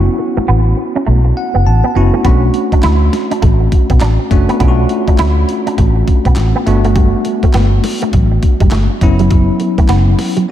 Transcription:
Already playing: tine electric piano B3 C#4 E4 F#4
0.19 muted clean electric guitar stroke
0.37 clean electric guitar A3, muted fingered electric bass stroke
0.48 fingered electric bass A1, clean electric guitar B3
0.77 muted clean electric guitar stroke
0.95 clean electric guitar C#4
1.06 fingered electric bass B1, clean electric guitar A3
1.25 muted clean electric guitar stroke
1.37 tine electric piano F#5
1.54 fingered electric bass F#1, clean electric guitar B3
1.66 fingered electric bass A1, tine electric piano A5
1.84 clean electric guitar B3
1.95 fingered electric bass F#1, tine electric piano B3 C#4 E4 F#4, muted clean electric guitar stroke
2.13 clean electric guitar A3
2.24 fingered electric bass B1, tine electric piano A3 C#4 D4 F#4, clean electric guitar B3, kick, closed hi-hat
2.54 muted clean electric guitar stroke, closed hi-hat
2.72 clean electric guitar D4, muted fingered electric bass stroke, kick, closed hi-hat
2.83 fingered electric bass D2, clean electric guitar E4, snare, clap, closed hi-hat
3.13 muted clean electric guitar stroke, snare, closed hi-hat
3.31 clean electric guitar D4, closed hi-hat
3.42 fingered electric bass A1, clean electric guitar A3, kick, closed hi-hat
3.60 muted clean electric guitar stroke
3.72 kick, closed hi-hat
3.90 fingered electric bass B1, clean electric guitar B3, kick, closed hi-hat
4.00 fingered electric bass A1, clean electric guitar D4, snare, clap, closed hi-hat
4.19 muted clean electric guitar stroke
4.31 fingered electric bass F#1, tine electric piano A3 C#4 D4 F#4, kick, closed hi-hat
4.49 clean electric guitar B3, closed hi-hat
4.60 fingered electric bass B1, tine electric piano A3 C#4 D4 F4, clean electric guitar B3, kick, closed hi-hat
4.68 tine electric piano F#4
4.89 muted clean electric guitar stroke, closed hi-hat
5.08 clean electric guitar D4, muted fingered electric bass stroke, kick, closed hi-hat
5.18 fingered electric bass D2, clean electric guitar E4, snare, clap, closed hi-hat
5.48 muted clean electric guitar stroke, closed hi-hat
5.66 clean electric guitar D4, closed hi-hat
5.78 fingered electric bass A1, clean electric guitar A3, kick, closed hi-hat
5.96 muted clean electric guitar stroke
6.08 kick, closed hi-hat
6.25 fingered electric bass B1, clean electric guitar B3, kick, closed hi-hat
6.36 fingered electric bass A1, snare, clap, closed hi-hat
6.55 clean electric guitar B3
6.66 fingered electric bass G1, tine electric piano A3 B3 D4 F#4, muted clean electric guitar stroke, closed hi-hat
6.84 clean electric guitar A3, closed hi-hat
6.96 clean electric guitar G3, kick, closed hi-hat
7.25 muted clean electric guitar stroke, closed hi-hat
7.43 clean electric guitar A3, muted fingered electric bass stroke, kick, closed hi-hat
7.53 fingered electric bass G1, clean electric guitar B3, snare, clap, closed hi-hat
7.84 muted clean electric guitar stroke, snare, open hi-hat
8.02 clean electric guitar A3, closed hi-hat
8.13 fingered electric bass A1, clean electric guitar F#3, kick, closed hi-hat
8.32 muted clean electric guitar stroke
8.43 kick, closed hi-hat
8.60 fingered electric bass F#1, clean electric guitar G3, kick, closed hi-hat
8.71 fingered electric bass G1, clean electric guitar A3, snare, clap, closed hi-hat
8.90 muted clean electric guitar stroke
9.01 fingered electric bass F#1, tine electric piano F#3 B3 C#4 E4, kick, closed hi-hat
9.19 clean electric guitar F#3, closed hi-hat
9.30 clean electric guitar F#3, kick, closed hi-hat
9.60 muted clean electric guitar stroke, closed hi-hat
9.78 clean electric guitar A3, muted fingered electric bass stroke, kick, closed hi-hat
9.88 fingered electric bass F#1, clean electric guitar B3, snare, clap, closed hi-hat
10.19 muted clean electric guitar stroke, snare, open hi-hat
10.36 clean electric guitar F#3, closed hi-hat

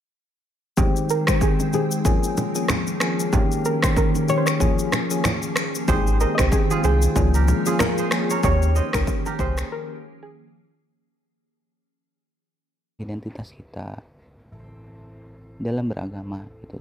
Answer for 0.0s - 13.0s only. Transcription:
0.77 synth keys D#3 G#3 C4 G4, ambient pad D#3 G#3 C4 G5, kick, low conga, shaker
0.96 shaker
1.10 synth pluck A#4, shaker
1.27 synth keys D#3 G#3 C4 G4, synth pluck C5, finger snap, kick, cross-stick, low bongo, shaker
1.41 synth pluck G#4, kick, high bongo, shaker
1.60 high bongo, shaker
1.73 synth keys D#3 G#3 C4 G4, synth pluck G#4, low bongo, shaker
1.91 shaker
2.05 synth keys F3 A#3 C#4 G#4, ambient pad F3 A#3 C#4 G#4, kick, low conga, shaker
2.23 shaker
2.37 high bongo, low bongo, shaker
2.55 synth keys F3 A#3 C#4 G#4, shaker
2.68 finger snap, cross-stick, high bongo, low conga, shaker
2.87 shaker
3.00 synth keys F3 A#3 C#4 G#4, finger snap, cross-stick, shaker
3.20 shaker
3.32 synth keys D#3 A#3 C#4 G4, ambient pad D#3 A#3 G4, kick, low conga, shaker
3.52 shaker
3.65 synth pluck A#4, shaker
3.83 synth keys D#3 A#3 C#4 G4, synth pluck C5, finger snap, kick, cross-stick, low bongo, shaker
3.96 synth pluck A#4, kick, high bongo, shaker
4.15 high bongo, shaker
4.28 synth keys D#3 A#3 C#4 G4, synth pluck C#5, low bongo, shaker
4.38 synth pluck C5
4.46 synth pluck C#5, finger snap, cross-stick, shaker
4.60 synth keys F3 A#3 C#4 G#4, ambient pad F3 A#3 G#4, kick, low conga, shaker
4.79 shaker
4.92 finger snap, cross-stick, high bongo, low bongo, shaker
5.10 synth keys F3 A#3 C#4 G#4, shaker
5.24 finger snap, cross-stick, high bongo, low conga, shaker
5.43 shaker
5.56 finger snap, cross-stick, shaker
5.75 shaker
5.88 sub bass G#1, synth keys D#3 G#3 C4 G4, ambient pad D#3 G#3 C4 G5, kora G#4 C5, kick, low conga, shaker
6.07 shaker
6.20 synth pluck A#4, kora C5 D#5, shaker
6.35 sub bass C2, synth keys D#3 G#3 C4 G4, synth pluck D#5, kick, cross-stick
6.39 synth pluck C5, finger snap, low bongo, shaker
6.52 synth pluck G#4, kick, high bongo, shaker
6.70 kora F4 G#4, high bongo, shaker
6.83 sub bass C2, synth keys D#3 G#3 C4 G4, kora G#4 C5, synth pluck G#4, low bongo, shaker
7.02 shaker
7.15 sub bass C#2, synth keys F3 A#3 C#4 G#4, ambient pad F3 A#3 C#4 G#4, kick, low conga, shaker
7.34 kora G4 A#4, shaker
7.48 high bongo, low bongo, shaker
7.66 synth keys F3 A#3 C#4 G#4, kora F4 G#4, shaker
7.79 synth pluck A#4, finger snap, cross-stick, high bongo, low conga, shaker
7.98 kora G#4 C5, shaker
8.11 synth keys F3 A#3 C#4 G#4, finger snap, cross-stick, shaker
8.30 kora A#4 C#5, shaker
8.43 sub bass D#2, synth keys D#3 A#3 C#4 G4, ambient pad D#3 G4, kora A#4 C#5, synth pluck C#5, kick, low conga, shaker
8.62 shaker
8.76 kora C5 D#5, shaker
8.93 sub bass C#2, synth keys D#3 A#3 C#4 G4, synth pluck A#4, finger snap, kick, cross-stick, low bongo, shaker
9.07 kick, high bongo, shaker
9.26 kora G4 A#4, high bongo, shaker
9.39 sub bass C2, synth keys D#3 A#3 C#4 G4, kora G#4 C5, synth pluck C5, kick, low bongo, shaker
9.58 finger snap, cross-stick, shaker
9.71 ambient pad F3 A#3 C#4 G#4, synth pluck A#4
10.23 synth pluck G#4

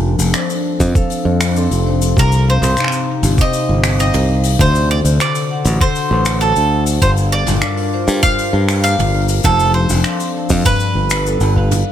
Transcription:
Already playing: fingered electric bass F1, harp D3 F3 A#3 D4 G4, ambient pad F3 C4 D4 A4
0.19 fingered electric bass F1, open hi-hat, cabasa
0.34 harp D4, vibraphone C5, finger snap, cabasa
0.50 open hi-hat, cabasa
0.80 fingered electric bass F2, kick, open hi-hat, cabasa
0.95 harp A4, vibraphone F5, kick, cabasa
1.10 open hi-hat, cabasa
1.25 fingered electric bass F2
1.40 finger snap, open hi-hat, cabasa
1.56 harp C4 D4 A4, vibraphone C6, cabasa
1.71 fingered electric bass F1, open hi-hat, cabasa
1.87 vibraphone C5
2.01 open hi-hat, cabasa
2.17 fingered electric bass C2, harp C3, ambient pad C3 D#4 G4, mandolin A#4, kick, cabasa
2.32 open hi-hat, cabasa
2.48 mandolin C5, vibraphone F5
2.62 fingered electric bass C2, mid tom, open hi-hat, cabasa
2.77 harp D#4, finger snap, cabasa
2.80 finger snap
2.84 finger snap
2.88 finger snap
2.92 open hi-hat, cabasa
3.23 fingered electric bass G1, open hi-hat, cabasa
3.38 harp G4, vibraphone C5, mandolin D#5, kick, cabasa
3.53 open hi-hat, cabasa
3.69 fingered electric bass G1
3.84 finger snap, open hi-hat, cabasa
3.99 harp C4 D#4 G4, mandolin D#5, vibraphone F5, cabasa
4.14 fingered electric bass C2, mid tom, open hi-hat, cabasa
4.43 open hi-hat, cabasa
4.59 fingered electric bass D2, harp D3, ambient pad D3 D4 F#4 A4, mandolin C5, kick, cabasa
4.75 open hi-hat, cabasa
4.91 vibraphone C5, mandolin D5
5.04 fingered electric bass D2, open hi-hat, cabasa
5.20 harp F#4, mandolin D5, finger snap, cabasa
5.35 open hi-hat, cabasa
5.51 vibraphone F#5
5.64 fingered electric bass A1, open hi-hat, cabasa
5.81 harp A4, mandolin C5, kick, cabasa
5.95 open hi-hat, cabasa
6.11 fingered electric bass A1
6.25 finger snap, open hi-hat, cabasa
6.41 harp D4 F#4 A4, mandolin A4, vibraphone C5, cabasa
6.56 fingered electric bass D2, open hi-hat, cabasa
6.86 open hi-hat, cabasa
7.01 fingered electric bass G1, harp G2, ambient pad G3 F4 A#4, mandolin C5, vibraphone F5, kick, cabasa
7.16 open hi-hat, cabasa
7.32 mandolin D5
7.46 fingered electric bass G1, mid tom, open hi-hat, cabasa
7.49 mid tom
7.51 mid tom
7.54 mid tom
7.56 mid tom
7.59 harp D4, finger snap, mid tom, cabasa
7.77 open hi-hat
7.94 vibraphone C5
8.08 fingered electric bass G2, open hi-hat, cabasa
8.23 harp G4, mandolin F5, kick, cabasa
8.38 open hi-hat, cabasa
8.53 fingered electric bass G2, vibraphone F5
8.68 finger snap, open hi-hat, cabasa
8.84 harp A#3 D4 G4, mandolin F5, cabasa
8.99 fingered electric bass G1, mid tom, open hi-hat, cabasa
9.06 open hi-hat
9.14 open hi-hat
9.21 open hi-hat
9.28 open hi-hat, cabasa
9.44 fingered electric bass F1, ambient pad F3 C4 A4, harp F3, mandolin A4, vibraphone C5, kick, cabasa
9.59 open hi-hat, cabasa
9.74 mandolin C5
9.89 fingered electric bass F1, open hi-hat, cabasa
10.04 harp D4, vibraphone F5, finger snap, cabasa
10.19 open hi-hat, cabasa
10.49 fingered electric bass F2, kick, open hi-hat, cabasa
10.65 harp G2, ambient pad G3 A4 B4, mandolin B4, kick, cabasa
10.80 cabasa
10.95 fingered electric bass G1, vibraphone B4
11.10 finger snap, open hi-hat, cabasa
11.26 harp B3 D4 A4, cabasa
11.40 fingered electric bass G1, open hi-hat, cabasa
11.56 vibraphone F5, kick
11.71 mid tom, open hi-hat, cabasa
11.87 ambient pad C3 G3 D#4 C5

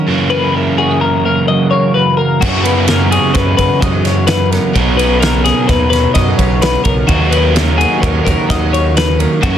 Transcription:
Already playing: clean electric guitar F#3 C#4 F#4
0.07 overdriven electric guitar F#2 C#3 E3 A#3 C#4, clean electric guitar F#2 F#4
0.30 clean electric guitar A#3 B4
0.55 clean electric guitar E4 A#4
0.78 clean electric guitar F#4 G#4
0.91 clean electric guitar G#4
1.01 clean electric guitar C#3 A#4
1.25 clean electric guitar A#3 A#4
1.48 clean electric guitar F#3 D#5
1.71 clean electric guitar A#3 C#5
1.94 clean electric guitar F#2 B4
2.17 clean electric guitar A#3 A#4
2.40 clean electric guitar F#2 F#4, overdriven electric guitar F#2 C#3 E3 A#3 C#4, analog synth bass F#2, kick, crash
2.45 overdriven electric guitar F#4
2.63 clean electric guitar B3 B4, ride
2.88 clean electric guitar C#4 A#4, snare, ride
3.00 clean electric guitar E4
3.11 clean electric guitar F#4 G#4, ride
3.34 analog synth bass F#2, clean electric guitar C#3 B4, kick, snare, ride
3.57 analog synth bass F#2, clean electric guitar B4, kick, ride
3.81 analog synth bass F#2, clean electric guitar F#3 D#5, kick, ride
4.04 clean electric guitar C#5, snare, ride
4.27 clean electric guitar F#2 B4, snare, ride
4.50 clean electric guitar B3 A#4, snare, ride
4.74 analog synth bass B1, overdriven electric guitar B2 F#3 B3 D#4, clean electric guitar B2 F#4, kick, ride
4.97 clean electric guitar B4, ride
5.02 clean electric guitar C#4
5.20 clean electric guitar D#4 A#4, snare, ride
5.44 clean electric guitar G#4 A#4, snare, ride
5.68 analog synth bass D#2, clean electric guitar F#2 B4, kick, snare, ride
5.90 clean electric guitar C#4 B4, snare, ride
6.14 analog synth bass F#2, clean electric guitar F#3 D#5, kick, snare, ride
6.37 analog synth bass B1, clean electric guitar C#4 C#5, kick, ride
6.61 clean electric guitar B2 B4, snare, ride
6.84 analog synth bass B1, clean electric guitar C#3 A#4, kick, ride
7.07 analog synth bass D#2, clean electric guitar D#3 F#4, overdriven electric guitar D#3 F#3 A#3, kick, ride
7.11 overdriven electric guitar D#4
7.31 clean electric guitar C#4 B4, ride
7.55 clean electric guitar D#4 A#4, snare, ride
7.77 clean electric guitar F#4 G#4, ride
8.00 analog synth bass D#2, clean electric guitar D#3 A#4, kick, ride
8.24 analog synth bass D#2, clean electric guitar C#4 A#4, kick, ride
8.47 analog synth bass D#2, clean electric guitar F#3 D#5, kick, ride
8.52 snare
8.70 clean electric guitar C#4 C#5, ride
8.94 clean electric guitar D#3 B4, snare, ride
9.19 clean electric guitar C#4 A#4, ride
9.42 overdriven electric guitar F#2 C#3 E3 A#3, clean electric guitar F#2 F#4, analog synth bass F#2, kick, ride
9.46 overdriven electric guitar C#4

